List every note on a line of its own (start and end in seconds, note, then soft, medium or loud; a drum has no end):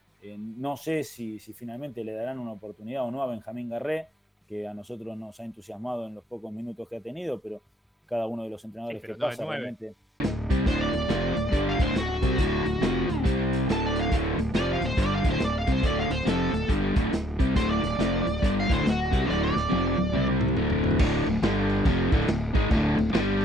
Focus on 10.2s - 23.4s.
10.23 10.48 D1 medium
10.23 10.45 D2 medium
10.23 10.45 A2 medium
10.23 snare loud
10.23 closed hi-hat medium
10.50 10.65 C2 medium
10.50 10.66 C3 medium
10.50 10.66 G3 medium
10.50 10.66 C4 loud
10.50 kick medium
10.50 closed hi-hat medium
10.66 10.91 D1 medium
10.66 10.93 D2 medium
10.66 10.93 A2 medium
10.66 10.93 D3 loud
10.66 10.81 C5 medium
10.66 kick medium
10.66 closed hi-hat medium
10.80 11.64 D5 medium
10.93 11.08 D1 medium
10.93 11.07 D2 medium
10.93 11.06 A2 medium
10.93 closed hi-hat medium
11.08 11.35 F1 medium
11.08 11.35 F2 medium
11.08 11.35 C3 medium
11.08 11.36 F3 medium
11.08 snare loud
11.08 closed hi-hat medium
11.35 11.51 D1 medium
11.35 11.49 D2 medium
11.35 11.49 A2 medium
11.35 closed hi-hat medium
11.51 11.77 G1 medium
11.51 11.78 G2 medium
11.51 11.79 D3 loud
11.51 11.79 G3 medium
11.51 kick medium
11.51 closed hi-hat medium
11.69 11.82 F5 medium
11.79 11.93 D1 medium
11.79 11.95 D2 medium
11.79 11.95 A2 medium
11.79 11.95 D3 medium
11.79 11.96 C5 medium
11.79 kick loud
11.79 closed hi-hat medium
11.94 12.20 D1 medium
11.94 12.18 D2 medium
11.94 12.18 A2 medium
11.94 13.22 F#4 medium
11.94 snare medium
11.94 closed hi-hat medium
12.22 12.38 C2 medium
12.22 12.38 C3 medium
12.22 12.38 G3 medium
12.22 12.39 C4 medium
12.22 kick medium
12.22 closed hi-hat medium
12.38 12.64 D1 medium
12.38 12.65 D2 medium
12.38 12.65 A2 medium
12.38 12.66 D3 loud
12.38 kick medium
12.38 closed hi-hat medium
12.65 12.80 D1 medium
12.65 12.79 D2 medium
12.65 12.79 A2 medium
12.65 closed hi-hat medium
12.81 13.07 F1 medium
12.81 13.08 F2 medium
12.81 13.08 C3 medium
12.81 13.09 F3 medium
12.81 snare loud
12.81 closed hi-hat medium
13.08 13.24 D1 medium
13.08 13.22 D2 medium
13.08 13.21 A2 medium
13.08 closed hi-hat medium
13.24 13.65 C2 medium
13.24 13.67 C3 medium
13.24 13.68 G3 medium
13.24 13.68 C4 medium
13.24 kick loud
13.24 closed hi-hat medium
13.53 closed hi-hat medium
13.68 14.08 D1 medium
13.68 14.10 D2 medium
13.68 14.11 A2 medium
13.68 14.12 D3 medium
13.68 snare loud
13.68 closed hi-hat medium
13.72 13.84 A5 medium
13.87 13.99 D5 medium
13.96 closed hi-hat medium
14.01 14.13 F5 medium
14.12 14.37 D1 medium
14.12 14.38 D2 medium
14.12 14.38 A2 medium
14.12 14.38 D3 medium
14.12 kick medium
14.12 closed hi-hat medium
14.37 14.53 D1 medium
14.37 14.52 D2 medium
14.37 14.52 A2 medium
14.37 snare soft
14.37 closed hi-hat medium
14.54 14.79 F1 medium
14.54 14.81 F2 medium
14.54 14.81 C3 medium
14.54 14.81 F3 loud
14.54 14.69 D5 loud
14.54 snare loud
14.54 closed hi-hat medium
14.73 14.85 F5 medium
14.81 14.96 D1 medium
14.81 14.95 D2 medium
14.81 14.95 A2 medium
14.81 closed hi-hat medium
14.85 14.98 C5 medium
14.97 15.23 G1 medium
14.97 15.24 G2 medium
14.97 15.24 D3 medium
14.97 15.24 G3 loud
14.97 kick loud
14.97 closed hi-hat medium
15.02 15.14 D5 loud
15.15 15.28 F5 medium
15.24 15.40 D1 medium
15.24 15.38 D2 medium
15.24 15.39 A2 medium
15.24 15.40 D3 medium
15.24 kick loud
15.24 closed hi-hat medium
15.31 15.42 C5 medium
15.39 15.66 D1 medium
15.39 15.62 D2 medium
15.39 15.62 A2 medium
15.39 snare loud
15.39 closed hi-hat medium
15.44 15.56 D5 medium
15.59 15.71 F5 medium
15.67 15.82 C2 medium
15.67 15.83 C3 medium
15.67 15.83 G3 medium
15.67 15.83 C4 loud
15.67 kick medium
15.67 closed hi-hat medium
15.72 15.85 C5 medium
15.83 16.09 D1 medium
15.83 16.09 D2 loud
15.83 16.09 A2 medium
15.83 16.10 D3 medium
15.83 15.99 D5 medium
15.83 kick loud
15.83 closed hi-hat medium
16.00 16.13 F5 medium
16.10 16.25 D1 medium
16.10 16.23 D2 medium
16.10 16.23 A2 medium
16.10 16.26 C5 medium
16.10 closed hi-hat medium
16.25 16.52 F1 medium
16.25 16.52 F2 medium
16.25 16.52 C3 medium
16.25 16.53 F3 medium
16.25 16.70 A4 medium
16.25 snare loud
16.25 closed hi-hat medium
16.52 16.68 D1 medium
16.52 16.66 D2 medium
16.52 16.66 A2 medium
16.52 closed hi-hat medium
16.68 16.95 G1 medium
16.68 16.95 G2 medium
16.68 16.95 D3 medium
16.68 16.96 G3 loud
16.68 kick medium
16.68 closed hi-hat medium
16.96 17.11 D1 medium
16.96 17.10 D2 medium
16.96 17.11 A2 medium
16.96 17.12 D3 medium
16.96 kick loud
16.96 closed hi-hat medium
17.12 17.38 D1 medium
17.12 17.34 D2 medium
17.12 17.34 A2 medium
17.12 snare loud
17.12 closed hi-hat medium
17.39 17.55 C2 medium
17.39 17.55 C3 medium
17.39 17.55 G3 medium
17.39 17.56 C4 medium
17.39 kick loud
17.39 closed hi-hat medium
17.55 17.81 D1 medium
17.55 17.81 D2 medium
17.55 17.81 A2 loud
17.55 17.83 D3 loud
17.55 17.70 C5 medium
17.55 kick loud
17.55 closed hi-hat medium
17.70 18.54 D5 medium
17.82 17.98 D1 medium
17.82 17.96 D2 medium
17.82 17.96 A2 medium
17.82 snare soft
17.82 closed hi-hat medium
17.98 18.24 F1 medium
17.98 18.25 F2 medium
17.98 18.25 C3 medium
17.98 18.26 F3 medium
17.98 snare loud
17.98 closed hi-hat medium
18.26 18.41 D1 medium
18.26 18.39 D2 medium
18.26 18.39 A2 medium
18.26 closed hi-hat medium
18.36 snare soft
18.42 18.68 G1 medium
18.42 18.68 G2 loud
18.42 18.68 D3 loud
18.42 18.69 G3 medium
18.42 kick medium
18.42 closed hi-hat medium
18.60 18.72 F5 medium
18.69 18.84 D1 medium
18.69 18.83 D2 medium
18.69 18.84 A2 medium
18.69 18.85 D3 loud
18.69 18.86 C5 medium
18.69 kick loud
18.69 closed hi-hat medium
18.84 19.11 D1 medium
18.84 19.06 D2 medium
18.84 19.07 A2 medium
18.84 snare loud
18.84 closed hi-hat medium
18.89 19.29 F#4 medium
19.11 19.27 C2 medium
19.11 19.26 C3 medium
19.11 19.27 G3 medium
19.11 19.27 C4 medium
19.11 kick medium
19.11 closed hi-hat medium
19.26 19.54 D1 medium
19.26 19.52 D2 medium
19.26 19.53 A2 medium
19.26 19.54 D3 medium
19.26 19.43 D5 medium
19.26 snare medium
19.44 20.27 D5 medium
19.53 19.70 D1 medium
19.53 19.67 D2 medium
19.53 19.67 A2 medium
19.53 snare medium
19.69 19.97 F1 medium
19.69 19.96 F2 medium
19.69 19.97 C3 medium
19.69 19.97 F3 medium
19.69 high tom medium
19.98 20.13 D1 medium
19.98 20.11 D2 medium
19.98 20.11 A2 medium
19.98 high tom medium
20.13 20.54 C2 medium
20.13 20.56 C3 medium
20.13 20.56 G3 medium
20.13 20.57 C4 medium
20.13 mid tom medium
20.27 mid tom medium
20.41 mid tom medium
20.48 mid tom medium
20.56 20.97 D1 medium
20.56 20.98 D2 medium
20.56 20.99 A2 medium
20.56 21.00 D3 medium
20.56 mid tom medium
20.70 floor tom medium
20.84 floor tom medium
20.91 floor tom medium
20.99 21.25 D1 loud
20.99 21.26 D2 loud
20.99 21.26 A2 loud
20.99 21.26 D3 loud
20.99 kick loud
20.99 crash loud
20.99 crash medium
21.26 21.41 D1 medium
21.26 21.40 D2 medium
21.26 21.40 A2 medium
21.26 crash medium
21.42 21.82 G1 loud
21.42 21.85 G2 medium
21.42 21.86 D3 medium
21.42 21.86 G3 loud
21.42 snare loud
21.42 crash medium
21.70 crash medium
21.85 22.11 F1 medium
21.85 22.11 F2 loud
21.85 22.12 C3 medium
21.85 22.12 F3 loud
21.85 kick loud
21.85 crash medium
22.12 22.27 D1 loud
22.12 22.26 D2 medium
22.12 22.26 A2 medium
22.12 22.28 D3 loud
22.12 kick loud
22.12 crash medium
22.21 snare soft
22.27 22.54 D1 medium
22.27 22.50 D2 medium
22.27 22.49 A2 medium
22.27 snare loud
22.27 crash medium
22.54 22.70 G#1 medium
22.54 22.70 G#2 medium
22.54 22.70 D#3 medium
22.54 22.70 G#3 medium
22.54 kick loud
22.54 crash medium
22.70 22.96 D1 loud
22.70 22.96 D2 medium
22.70 22.97 A2 loud
22.70 22.97 D3 loud
22.70 kick loud
22.70 crash medium
22.97 23.12 D1 medium
22.97 23.13 D2 medium
22.97 23.13 A2 medium
22.97 crash medium
23.13 23.45 G1 medium
23.13 23.45 G2 medium
23.13 23.45 D3 loud
23.13 23.45 G3 loud
23.13 snare loud
23.13 crash medium
23.41 crash medium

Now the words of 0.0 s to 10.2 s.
No sé si, si, finalmente le darán una oportunidad o no a Benjamín Garré, que a nosotros nos ha entusiasmado en los pocos minutos que ha tenido, pero cada uno de los entrenadores sí, que no pasa realmente...